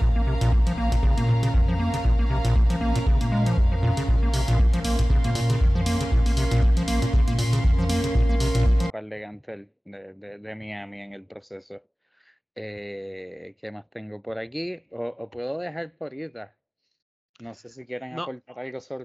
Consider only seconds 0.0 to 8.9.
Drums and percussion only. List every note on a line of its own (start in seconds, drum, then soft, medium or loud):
0.01 kick loud
0.41 closed hi-hat medium
0.52 kick loud
0.67 closed hi-hat soft
0.92 kick medium
0.92 closed hi-hat medium
1.03 kick loud
1.18 closed hi-hat soft
1.43 closed hi-hat medium
1.54 kick loud
1.94 closed hi-hat medium
2.05 kick loud
2.45 closed hi-hat medium
2.56 kick loud
2.70 closed hi-hat soft
2.96 closed hi-hat medium
3.06 kick loud
3.21 closed hi-hat soft
3.46 closed hi-hat medium
3.57 kick loud
3.97 closed hi-hat medium
4.08 kick loud
4.34 open hi-hat loud
4.48 closed hi-hat medium
4.59 kick loud
4.73 closed hi-hat soft
4.84 open hi-hat loud
4.99 kick medium
4.99 closed hi-hat medium
5.10 kick loud
5.24 closed hi-hat soft
5.35 open hi-hat loud
5.50 closed hi-hat medium
5.61 kick loud
5.86 open hi-hat medium
6.01 closed hi-hat medium
6.12 kick loud
6.26 open hi-hat medium
6.37 open hi-hat medium
6.51 closed hi-hat medium
6.62 kick loud
6.77 closed hi-hat soft
6.88 open hi-hat loud
7.02 closed hi-hat medium
7.13 kick loud
7.28 closed hi-hat soft
7.39 open hi-hat loud
7.53 closed hi-hat medium
7.64 kick loud
7.89 open hi-hat loud
8.04 closed hi-hat medium
8.15 kick loud
8.40 open hi-hat medium
8.55 closed hi-hat medium
8.66 kick loud
8.80 closed hi-hat medium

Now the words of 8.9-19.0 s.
par de Gantel de, de, de Miami en el proceso. Eh, ¿Qué más tengo por aquí? O, o, puedo dejar por ahorita. No sé si quieren no. aportar algo sobre